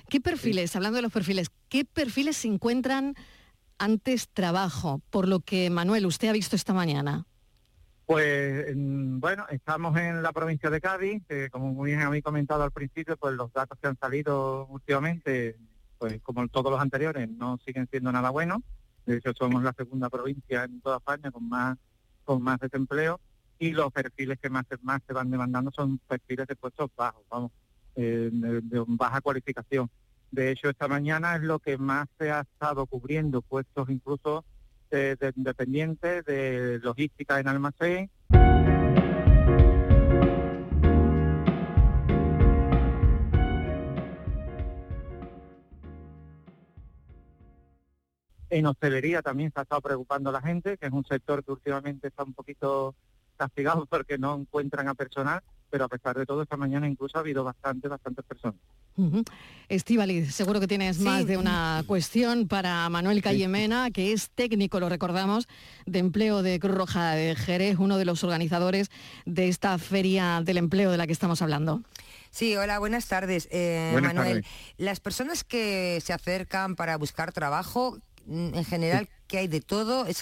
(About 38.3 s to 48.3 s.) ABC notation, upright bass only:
X:1
M:4/4
L:1/16
Q:"Swing 16ths" 1/4=96
K:Ebm
V:1 name="Upright bass" clef=bass
E,,3 D,, z2 D,,2 z2 D,,2 z3 =D,, | E,,4 z2 D,,2 E,,2 ^C,,2 B,,,2 =D,,2 | E,,3 D,, z2 D,,2 z2 D,,2 z3 =D,, | E,,4 z2 D,,2 E,,2 D,,2 z4 |]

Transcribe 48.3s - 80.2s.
en hostelería también se ha estado preocupando la gente, que es un sector que últimamente está un poquito castigado porque no encuentran a personal, pero a pesar de todo esta mañana incluso ha habido bastante, bastantes personas. Uh -huh. Estivaliz, seguro que tienes sí. más de una cuestión para Manuel Callemena, que es técnico, lo recordamos, de empleo de Cruz Roja de Jerez, uno de los organizadores de esta feria del empleo de la que estamos hablando. Sí, hola, buenas tardes. Eh, buenas Manuel, tardes. las personas que se acercan para buscar trabajo, en general, que hay de todo, es